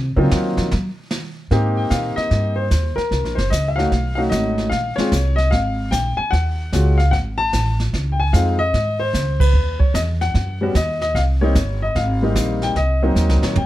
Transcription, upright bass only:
Already playing: C3
0.17 C#3
0.32 D#3
0.57 F3
0.72 F#3
1.51 G#2
1.91 A#2
2.17 muted upright bass stroke
2.31 G2
2.71 D#2
2.97 muted upright bass stroke
3.11 C2
3.24 A#1
3.38 F#1
3.52 C#2
3.92 B1
4.31 G#1
4.71 A#1
4.98 muted upright bass stroke
5.12 C2
5.52 G#1
5.92 A#1
6.19 muted upright bass stroke
6.32 D#2
6.73 C#2
7.12 G#1
7.53 A1
7.93 C#2
8.33 F2
8.73 G#2
9.14 C#2
9.53 D#2
9.94 E2
10.34 F#2
10.75 D#2
11.15 C2
11.55 G1
11.95 G#1
12.35 A#1
12.76 C2
13.15 D#2
13.29 C2
13.42 A#1
13.56 F2

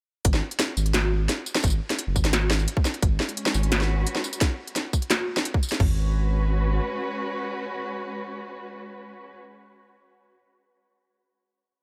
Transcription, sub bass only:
0.25 G#1
0.77 G#1
1.64 G#1
2.07 F#1
2.16 G#1
3.03 G#1
3.55 G#1
5.80 G#1

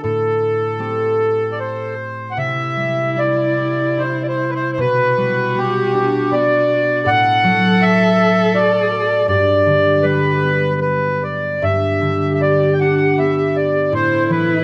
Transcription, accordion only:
0.03 A4
1.52 D5
1.60 C5
2.31 F#5
2.38 E5
3.19 D5
3.99 C5
4.23 D5
4.28 C5
4.50 B4
4.55 C5
4.72 C5
4.80 B4
5.58 G4
6.32 D5
7.08 F#5
7.82 E5
8.55 D5
9.28 D5
10.03 B4
10.81 B4
11.23 D5
11.63 E5
12.34 E5
12.41 D5
12.73 G5
12.80 F#5
13.19 E5
13.56 D5
13.94 C5
14.31 B4

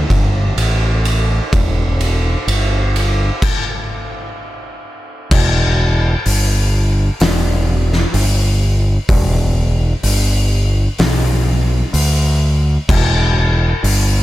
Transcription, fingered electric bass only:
0.10 G1
0.56 A1
1.53 E1
2.47 G1
5.31 E1
6.26 G1
7.21 E1
8.14 G1
9.09 E1
10.03 G1
10.99 B1
11.93 D2
12.89 E1
13.83 G1

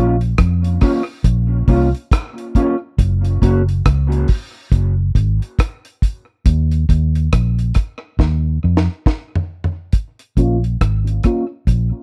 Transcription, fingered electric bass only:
Already playing: A#1
0.39 F2
1.25 A#1
1.68 C2
2.99 F#1
3.42 F#1
3.86 C#2
4.72 F#1
5.15 G#1
6.46 D#2
6.89 D#2
7.33 A#1
8.19 D#2
8.64 F2
10.37 A#1
10.81 G#1
11.67 A#1

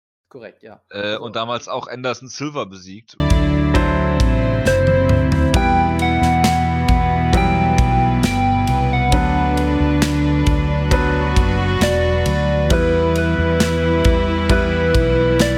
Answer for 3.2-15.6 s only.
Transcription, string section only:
Already playing: F#3 E4 D5
3.76 C5
5.54 E3 B4
9.12 F#3 D4
12.71 G3 E4

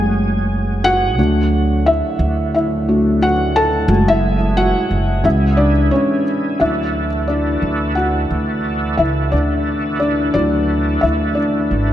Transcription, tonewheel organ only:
Already playing: F#3 G#4
1.19 D3
3.90 G#4
5.25 E3 E4
6.61 E3 D4 E4 F#4 A4

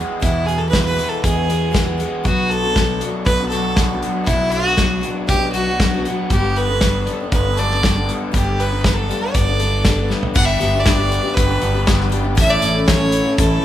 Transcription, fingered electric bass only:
0.23 E2
1.24 E2
2.25 B1
3.26 B1
4.27 B1
5.29 B1
6.30 G1
7.32 G1
8.34 G1
9.35 G1
10.36 G1
10.61 G1
11.37 G1
11.63 G1
12.38 A1
12.64 A1
13.39 A1

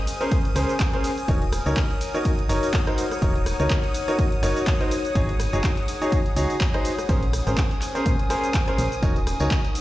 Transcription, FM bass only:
0.56 C#2
1.28 D#1
1.66 C#2
2.49 F#1
3.22 D#1
3.60 C#2
4.43 F#1
5.15 G#1
5.53 F#1
6.36 C#2
7.09 A#1
7.47 G#1
8.06 A#2
8.78 A#1
9.03 D#1
9.40 C#2

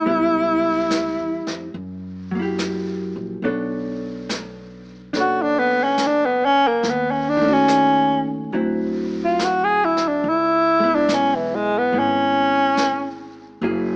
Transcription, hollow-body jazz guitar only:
0.06 G3 B3 E4
2.31 F#3 A#3
2.39 E4 G4
3.44 B3 D4 A4 C#5
5.13 D4 A4 C#5
7.37 D#3
7.41 A3 C#4
7.48 F#4
8.53 D3 F#3 C4 E4
10.80 G#3 B3
10.85 E4
11.93 G#3 B3 E4
13.63 F#3 A#3 E4 G#4

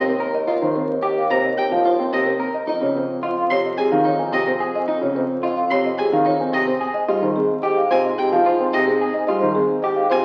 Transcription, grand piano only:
Already playing: C3
0.07 C4
0.62 D#3
0.76 C4
1.30 C3
1.58 C3
1.71 F3
1.99 C4
2.13 C3
2.26 C4
2.81 C#3
2.95 C4
3.50 C3
3.78 C3
3.92 D#3
4.19 C4
4.32 C3
4.46 C4
5.01 C#3
5.15 C4
5.70 C3
5.98 C3
6.12 D#3
6.40 C4
6.53 C3
6.67 C4
7.09 G3
7.22 D#3
7.36 C4
7.91 C3
8.18 C3
8.32 F3
8.60 C4
8.74 C3
8.88 C4
9.28 G3
9.42 D#3
9.56 C4
10.11 C3

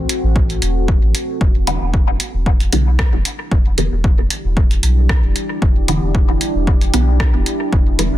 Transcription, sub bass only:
0.24 A1
0.62 E1
1.03 A1
1.41 E1
1.81 E1
2.34 E1
2.73 B1
3.13 E1
3.51 E1
3.92 E1
4.45 E1
4.83 B1
5.24 E1
5.62 E1
6.02 E1
6.55 E1
6.94 B1
7.34 E1
7.73 E1
8.13 E1

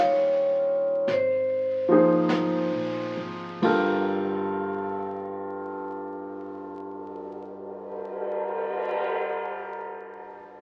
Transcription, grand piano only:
Already playing: G3 C#4 D#4 F4 A#4
1.88 F3 A#3 D#4 G#4
1.94 C5
3.62 G2 G3 F4 A4 A#4

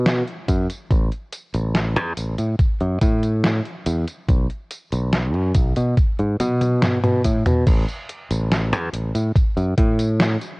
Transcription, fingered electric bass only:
Already playing: B2
0.48 F#2
0.90 A1
1.54 A1
1.96 E2
2.17 A1
2.39 A2
2.81 F#2
3.02 A2
3.86 E2
4.29 B1
4.93 B1
5.35 F#2
5.55 B1
5.77 B2
6.19 G#2
6.40 B2
7.03 B2
7.24 A2
7.46 B2
7.67 A1
8.30 A1
8.72 E2
8.93 A1
9.15 A2
9.57 F#2
9.78 A2

